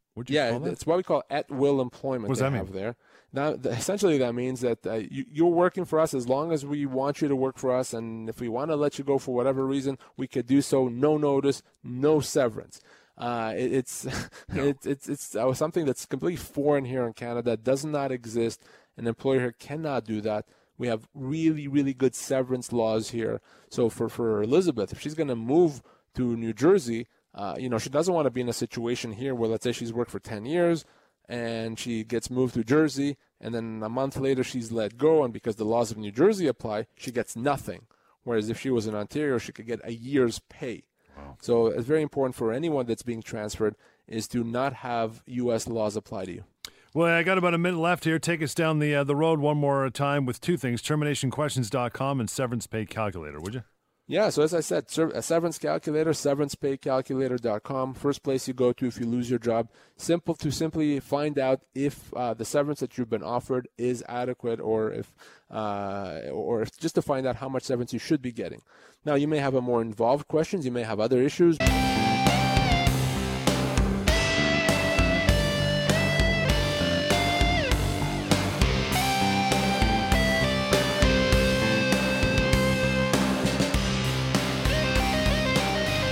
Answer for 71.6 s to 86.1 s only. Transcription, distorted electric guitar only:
Already playing: C3 G3 C4
74.07 G2 D3 G3
76.50 G2 D3 G3
78.61 C3 G3 C4
81.01 C3 G3 C4
83.75 C3 G3 C4
84.34 C3 G3 C4
84.65 C3 G3 C4
84.97 C3 G3 C4
85.57 C3 G3 C4
85.88 C3 G3 C4

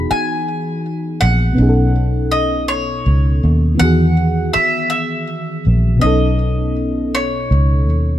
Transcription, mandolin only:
Already playing: B5
0.11 G#5
1.21 F#5
2.31 D#5
2.68 C#5
3.80 F#5
4.53 E5
4.90 E5
6.01 D#5
7.15 C#5

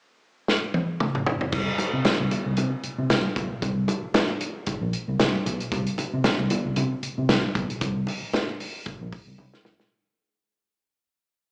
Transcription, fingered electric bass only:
1.53 C2
1.79 muted fingered electric bass stroke
1.93 C3
2.06 muted fingered electric bass stroke
2.20 C2
2.46 C2
2.58 C3
2.84 muted fingered electric bass stroke
2.98 C3
3.10 C2
3.36 B1
3.62 C2
4.02 muted fingered electric bass stroke
4.67 muted fingered electric bass stroke
4.81 A#1
5.08 C2
5.20 C2
5.46 B1
5.72 C2
5.99 muted fingered electric bass stroke
6.14 C3
6.25 muted fingered electric bass stroke
6.40 C2
6.65 C2
6.77 C3
7.03 muted fingered electric bass stroke
7.18 C3
7.29 C2
7.56 B1
7.81 C2
8.22 muted fingered electric bass stroke
8.87 muted fingered electric bass stroke
9.01 A#1
9.27 C2
9.38 C2
9.65 B1

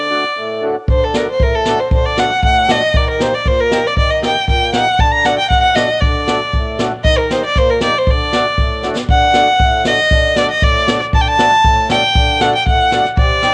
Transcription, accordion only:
Already playing: D3
0.10 A3 D4 F#4
0.37 A2
0.63 A3 D4 F#4
0.89 D3
1.14 A3 D4 F#4
1.40 A2
1.67 A3 D4 F#4
1.91 D3
2.18 A3 D4 F#4
2.43 A2
2.68 A3 D4 F#4
2.94 D#3
3.20 A#3 D#4 G4
3.45 A#2
3.71 A#3 D#4 G4
3.97 D#3
4.22 A#3 D#4 G4
4.48 A#2
4.74 A#3 D#4 G4
5.00 D3
5.26 A3 D4 F#4
5.51 A2
5.76 A3 D4 F#4
6.02 D3
6.28 A3 D4 F#4
6.54 A2
6.79 A3 D4 F#4
7.05 D#3
7.31 A#3 D#4 G4
7.56 A#2
7.82 A#3 D#4 G4
8.08 D3
8.33 A3 D4 F#4
8.59 A2
8.84 A3 D4 F#4
9.10 D3
9.35 A3 D4 F#4
9.61 A2
9.86 A3 D4 F#4
10.12 D3
10.37 A3 D4 F#4
10.62 A2
10.88 A3 D4 F#4
11.13 D3
11.38 A3 D4 F#4
11.64 A2
11.90 A3 D4 F#4
12.16 D3
12.41 A3 D4 F#4
12.67 A2
12.92 A3 D4 F#4
13.18 C3
13.44 C4 D#4 G4

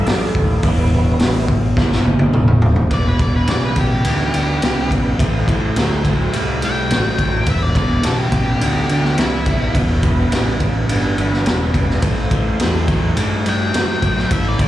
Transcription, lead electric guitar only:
2.93 D5
3.08 B4
3.22 D5
3.36 B4
3.49 D5
3.65 B4
3.79 G4
6.65 G5
7.50 E5
7.63 D5
7.77 D5
8.06 A4
8.19 G4
9.19 E4
13.49 G5
14.33 E5
14.48 D5
14.62 D5

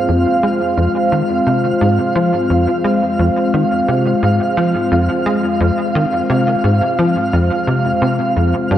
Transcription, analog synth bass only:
0.09 F2
0.43 G#3
0.77 F2
1.12 D#3
1.47 C3
1.81 G#2
2.16 F3
2.50 F2
2.84 G#3
3.19 F2
3.54 D#3
3.88 C3
4.23 G#2
4.57 F3
4.92 F2
5.26 G#3
5.61 F2
5.95 D#3
6.30 C3
6.64 G#2
6.99 F3
7.33 F2
7.67 C3
8.02 C3
8.36 F2
8.71 G2

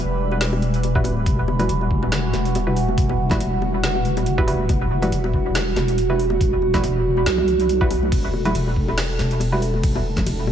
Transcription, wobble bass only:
Already playing: E1
0.87 D#1
1.13 D1
1.26 E1
1.69 E1
2.33 E1
2.98 E1
3.41 E1
4.69 E1
5.12 E1
5.76 E1
6.41 E1
6.84 E1
7.26 B1
8.12 E1
8.55 E1
9.19 E1
9.84 E1
10.26 E1

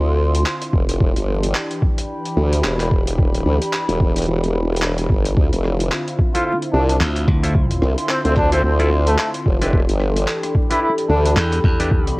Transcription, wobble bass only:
Already playing: D2
0.73 F1
1.00 E1
1.16 G1
2.37 D2
2.64 E1
2.91 E1
3.28 D#1
3.46 D2
3.89 E1
4.27 E1
5.10 G1
5.37 D2
5.52 F1
6.73 C2
7.82 C2
8.25 D2
8.63 D2
9.46 F1
9.73 E1
9.88 G1
11.09 D2

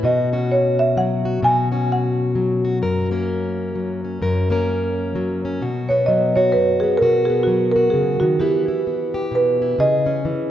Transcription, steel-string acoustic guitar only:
0.03 B2 F#4
0.33 C#4 F#4
0.97 F#3
1.25 F#4
1.43 B2 F#4
1.72 C#4 F#4
2.35 F#3
2.65 F#4
2.82 F#2 A#4
3.11 A#3 C#4 A#4
3.75 F#3
4.04 C#4
4.22 F#2 A#4
4.50 A#3 C#4 A#4
5.15 F#3
5.45 C#4
5.62 B2 F#4
5.90 B3
6.08 F#3
6.37 F#4
6.55 F#2
6.84 B3
7.01 B2 F#4
7.30 B3
7.47 F#3
7.76 F#4
7.93 C#3
8.21 D#3
8.40 E3 B3 E4
8.68 E4
8.87 B3
9.14 G4
9.31 B2
9.62 E4
9.79 C#3 G#4
10.06 C#4
10.25 E3

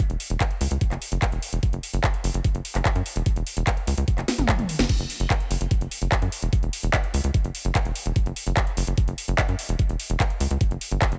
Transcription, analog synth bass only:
0.10 E1
0.30 E1
0.61 C#2
0.71 C#2
0.91 F#1
1.12 F#1
1.32 E1
1.53 E1
1.73 F#1
1.93 F#1
2.24 F#1
2.34 F#1
2.55 F#1
2.75 F#1
2.95 F#2
3.16 E1
3.36 E1
3.57 E1
3.87 C#2
3.98 C#2
4.18 F#1
4.38 G1
4.59 F#1
4.79 F#1
5.00 F#1
5.20 F#1
5.51 F#1
5.61 F#1
5.81 F#1
6.02 F#1
6.22 F#2
6.42 E1
6.63 E1
6.83 E1
7.14 C#2
7.24 C#2
7.45 F#1
7.65 F#1
7.85 E1
8.06 E1
8.26 F#1
8.47 F#1
8.77 F#1
8.87 F#1
9.08 F#1
9.28 F#1
9.49 F#2
9.69 E1
9.89 E1
10.10 E1
10.40 C#2
10.51 C#2
10.71 F#1
10.91 G1
11.12 F#1

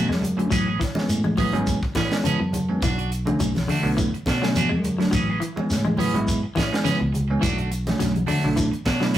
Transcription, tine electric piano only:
0.37 D3 F#3 A3 C#4
0.95 E3 G#3 B3 C#4
1.53 E3 G#3 B3 C#4
2.11 E3 G#3 B3 C#4
2.25 A5
2.69 E3 G#3 B3 C#4
3.25 D3 F#3 A3 C#4
3.83 D3 F#3 A3 B3
4.43 D3 F#3 A3 C#4
4.99 D3 F#3 A3 D4
5.56 E3 G#3 B3 C#4
6.15 E3 G#3 B3 E4
6.72 E3 G#3 B3 C#4
7.30 E3 G#3 B3 C#4
7.87 D3 F#3 A3 C#4
8.44 D3 F#3 A3 D4
9.01 D3 F#3 A3 E4

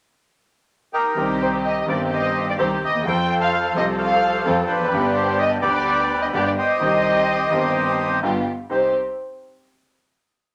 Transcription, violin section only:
1.41 C5
1.65 D#5
1.90 D5
2.14 D#5
2.50 D5
2.60 C5
2.84 D#5
3.07 G5
3.42 F5
3.76 D#5
4.01 F5
4.71 B4
5.17 C5
5.41 D#5
5.64 D5
6.22 D#5
6.36 D5
6.46 D5
6.59 D#5
8.73 C5

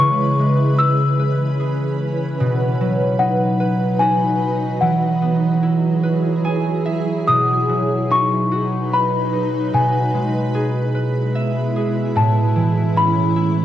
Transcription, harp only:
Already playing: B3 E4 G#4 B4
0.00 C#3
0.39 G#3
0.80 E4
1.19 B4
1.60 G#4
2.40 B2
2.81 F#3
3.19 D#4
3.60 B4
4.01 F#4
4.81 E3
5.22 B3
5.63 E4
6.03 B4
6.44 G#4 G#5
6.85 E5
7.28 B2
7.69 F#3
8.10 D#4
8.52 F#4
8.93 B4
9.33 D#4
9.73 B2
10.14 G#3
10.55 G#4
10.95 B4
11.35 E5
11.76 G#4
12.16 A2
12.56 E3
12.96 C#4
13.36 E4

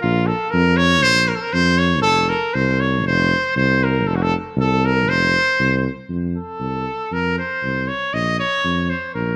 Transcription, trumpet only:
0.01 F4
0.26 A4
0.50 A#4
0.76 C#5
1.03 C5
1.28 A#4
1.35 A4
1.41 A#4
1.53 C5
1.78 C#5
2.02 A4
2.29 A#4
2.54 C5
2.80 C#5
3.06 C5
3.56 C5
3.84 A#4
4.07 A4
4.15 F#4
4.22 A4
4.60 A4
4.85 A#4
5.09 C5
6.36 A4
7.13 A#4
7.39 C5
7.88 C#5
8.13 D#5
8.40 C#5
8.89 C5
9.15 A#4

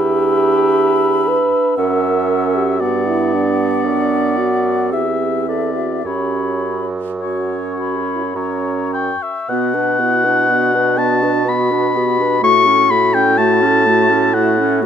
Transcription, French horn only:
Already playing: G4
1.28 B4
1.78 A#4
2.55 G4
2.80 F#4
3.06 E4
3.34 D4
4.38 F#4
4.92 G4
5.48 A4
5.75 F#4
6.04 G4
7.21 F#4
7.95 G4
8.04 F#4
8.16 E4
8.24 F#4
9.49 F#4
9.99 E4
10.48 D4
11.47 F#4
11.96 G4
12.44 F#4
14.37 E4

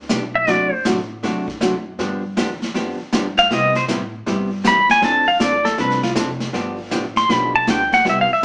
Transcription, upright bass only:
0.09 B1
0.47 F#1
0.85 A1
1.23 D2
1.61 F#2
1.99 G2
2.37 E2
2.74 F2
3.00 muted upright bass stroke
3.12 G2
3.50 C3
3.88 A2
4.26 G2
4.64 E2
5.02 F2
5.40 D2
5.78 C2
6.15 F1
6.53 G1
6.91 A1
7.29 B1
7.67 D2
8.05 C2

